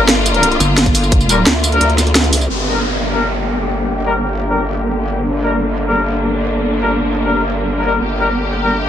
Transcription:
Already playing: G1 D3 A#3 F4
0.09 snare, closed hi-hat
0.26 closed hi-hat, tambourine
0.34 G3 D4 A#4, closed hi-hat
0.43 closed hi-hat
0.52 closed hi-hat
0.60 G1, closed hi-hat, tambourine
0.78 snare, closed hi-hat
0.86 kick, closed hi-hat
0.95 open hi-hat, tambourine
1.03 tambourine
1.12 kick, closed hi-hat
1.21 tambourine
1.29 G3 D4 A#4, closed hi-hat, tambourine
1.46 D2, snare, closed hi-hat
1.64 closed hi-hat, tambourine
1.72 G3 D4 A#4, closed hi-hat
1.81 D2, closed hi-hat
1.90 closed hi-hat
1.98 snare, closed hi-hat, tambourine
2.07 closed hi-hat
2.15 snare, closed hi-hat
2.24 closed hi-hat
2.29 C#2, open hi-hat, tambourine
2.41 tambourine
2.50 G1 D3 A#3 G4, downlifter
2.67 G3 D4 A#4
3.10 G3 D4 A#4
4.05 G3 D4 A#4
4.48 G3 D4 A#4
5.26 D4
5.43 G3 D4 A#4
5.86 G3 D4 A#4
6.81 G3 D4 A#4
7.24 G3 D4 A#4
7.76 G3 D4 A#4
7.84 G3 D4 A#4
8.02 G1 G4
8.19 G3 D4 A#4
8.62 G3 D4 A#4

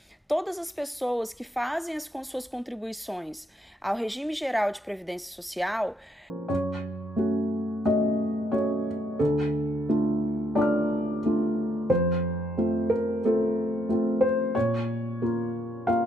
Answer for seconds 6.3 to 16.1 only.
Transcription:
Already playing: F3 C#4 F4 A#4 C5 C#5
6.48 F#2 C#5
7.16 A3 C#4 F#4
7.85 A3 C#4 F#4 D#5
8.52 A3 C#4 F#4 C#5
9.19 D2 A4
9.89 A3 D4 F4
10.55 A3 D4 F4 D5 A5 D6
10.61 F6
11.25 A3 D4 F4
11.90 F2 C5
12.57 A3 C4 F4
12.90 A#4
13.25 A3 C4 F4 A4
13.89 A3 C4 F4
14.21 C5
14.55 A#2 C#5
15.22 A#3 F4
15.87 A#3 F4 F5

